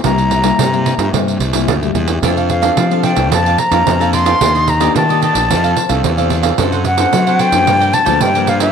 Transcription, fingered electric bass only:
X:1
M:4/4
L:1/16
Q:1/4=110
K:F
V:1 name="Fingered electric bass" clef=bass
C,,4 C,3 G,, G,,2 C,,2 D,,2 E,,2 | F,,4 F,3 C,, F,,2 z F,, F,,4 | _E,,4 _E,3 B,,, F,,2 z C,, =E,,4 | ^F,,4 ^F,3 F,, G,,2 z D,, G,,4 |]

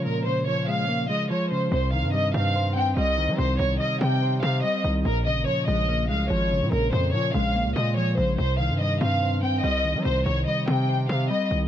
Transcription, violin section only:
X:1
M:4/4
L:1/8
Q:1/4=144
K:Cphr
V:1 name="Violin section"
B c d f2 e d c | c f e f2 g e2 | c d e g2 f e z | B e d e2 f d2 |
B c d f2 e d c | c f e f2 g e2 | c d e g2 f e z |]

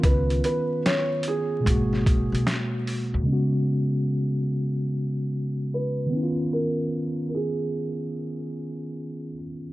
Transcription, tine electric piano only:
X:1
M:4/4
L:1/8
Q:"Swing 16ths" 1/4=74
K:G#dor
V:1 name="Tine electric piano"
[D,B,CE]4 [B,,G,A,F]4 | [C,G,B,CF]6- [C,G,B,CF] [D,B,C=E^E]- | [D,B,C=E^E]6- [D,B,C=E^E] z |]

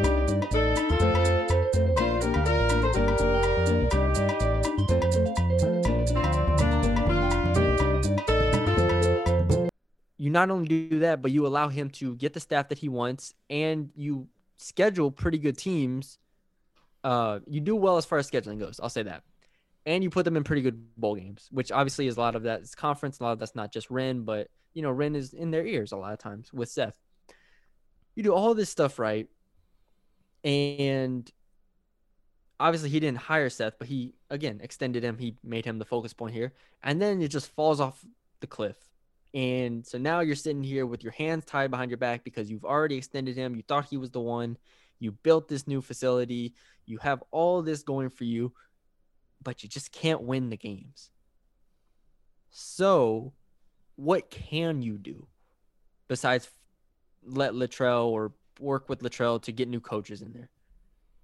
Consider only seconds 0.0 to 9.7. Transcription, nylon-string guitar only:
X:1
M:4/4
L:1/8
Q:"Swing 16ths" 1/4=124
K:Bb
V:1 name="Nylon-string guitar"
[G,D] [DE] z [DE] [F,A,C] [A,C] z [A,C] | [F,B,D] [B,D] z [B,D] [G,B,D] [B,D] z [B,D] | [G,D] D z [DE] [F,A,C] [A,C] z [A,C] | [F,B,D] D z [B,D] [G,B,D] [B,D] z [B,D] |
[G,DE] [DE] z [DE] [CFA] [FA] z [FA] |]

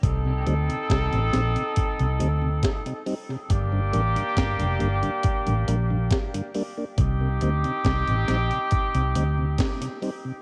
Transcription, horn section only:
X:1
M:4/4
L:1/8
Q:1/4=69
K:Cdor
V:1 name="Horn section"
[CEA]6- [CEA] z | [B,DG]6- [B,DG] z | [CEG]6- [CEG] z |]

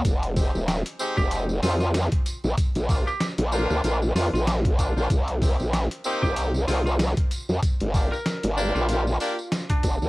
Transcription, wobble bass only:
X:1
M:4/4
L:1/16
Q:"Swing 16ths" 1/4=95
K:Cm
V:1 name="Wobble bass" clef=bass
F,,,3 E,,,2 z2 F,,,3 F,,3 z2 B,,, | z B,,,2 z2 B,,,2 D,, B,,,2 F,, B,,,4 B,,, | C,,3 B,,,2 z2 C,,3 C,,3 z2 F,, | z G,,,2 z2 G,,,2 B,,,3 z4 G,,, D,, |]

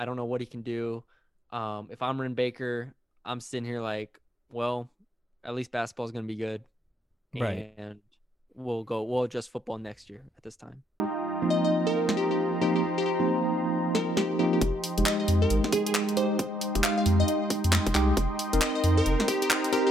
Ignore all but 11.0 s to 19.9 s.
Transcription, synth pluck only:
X:1
M:4/4
L:1/16
Q:"Swing 16ths" 1/4=135
K:Fm
V:1 name="Synth pluck"
z4 e e z B z2 G G z2 G G | z G G z6 z B z G2 G G | z4 e e z B z2 A A z2 c2- | c2 z2 f f z e3 z6 |
z4 e e z B z2 G G z2 G G |]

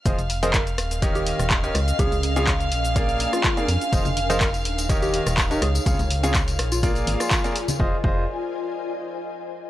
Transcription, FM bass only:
X:1
M:4/4
L:1/16
Q:"Swing 16ths" 1/4=124
K:Fm
V:1 name="FM bass" clef=bass
F,,, F,,,4- F,,, E,,,4- E,,, E,,,3 D,, z | D,, D,,4- D,, B,,,4- B,,, z3 F,, z | F,,, F,,,4- F,,, E,,,4- E,,, E,,,3 D,, z | D,, D,,4- D,, B,,,4 A,,, z4 z |
F,,, z F,,,2 z12 |]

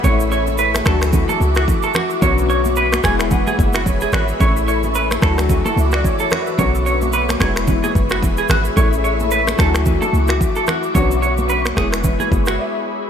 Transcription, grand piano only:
X:1
M:4/4
L:1/16
Q:"Swing 16ths" 1/4=110
K:A
V:1 name="Grand piano"
z16 | z6 g2 f2 e2 c2 B2 | z8 z2 e d c2 B A- | A z12 z3 |
z16 | z12 e4 |]
V:2 name="Grand piano"
[A,CE]6 [E,F,A,DF]8- [E,F,A,DF]2 | [D,F,B,CF]6 [G,B,E]8- [G,B,E]2 | [A,CE]6 [E,F,A,DEF]8- [E,F,A,DEF]2 | [D,F,B,CF]6 [G,B,^DE]8- [G,B,DE]2 |
[A,CE]6 [E,F,A,DEF]8- [E,F,A,DEF]2 | [D,F,B,CF]6 [G,B,E]8- [G,B,E]2 |]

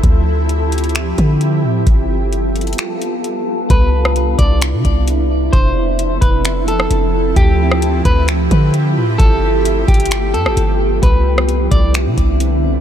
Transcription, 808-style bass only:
X:1
M:4/4
L:1/16
Q:1/4=131
K:C
V:1 name="808-style bass" clef=bass
D,,8- D,,2 D,4 A,,2 | G,,,8 z8 | C,,6 C,,3 C, C,,6 | F,,,6 F,,,6 F,,,4 |
D,,6 D,,4 D,4 A,,2 | G,,,6 G,,,4 G,, G,,, G,,,4 | C,,6 C,,3 C, C,,6 |]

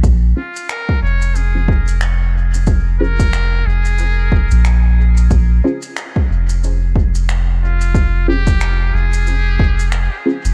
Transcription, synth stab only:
X:1
M:4/4
L:1/16
Q:"Swing 16ths" 1/4=91
K:Bbdor
V:1 name="Synth stab"
z2 [DFAc] z6 [DFAc] z6 | z2 [DFAc] z12 z | z2 [DFAc] z12 z | z2 [DFAc] z8 z3 [DFAc] z |]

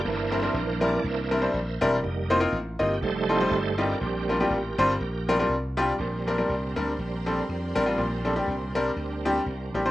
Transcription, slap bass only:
X:1
M:4/4
L:1/8
Q:"Swing" 1/4=121
K:Bb
V:1 name="Slap bass" clef=bass
G,,,2 B,,,2 C,,2 B,,, =E,,, | F,,,2 A,,, G,,, F,,,2 G,,,2 | B,,,2 A,,, G,,, B,,,2 C,,2 | B,,,2 C,, D,, B,,,2 F,, A,,, |
B,,,2 C,,2 D,,2 C,, A,,, |]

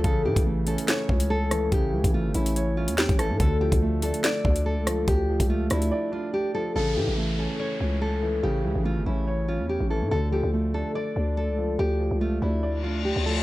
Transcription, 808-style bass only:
X:1
M:4/4
L:1/16
Q:1/4=143
K:Dm
V:1 name="808-style bass" clef=bass
A,,,2 A,, A,,,4 z3 ^C,,6 | A,,,2 ^C,, A,,,2 G,,, A,,,4- A,,, E,,2 A,,,2 A,, | D,,3 D,,4 z3 D,,3 ^C,,3 | D,,3 ^C,,3 D,,2 z8 |
A,,,2 A,, A,,,4 z3 ^C,,6 | A,,,2 ^C,, A,,,2 G,,, A,,,4- A,,, E,,2 A,,,2 A,, | D,,3 D,,4 z3 D,,3 ^C,,3 | D,,3 ^C,,3 D,,6- D,, D,,3 |]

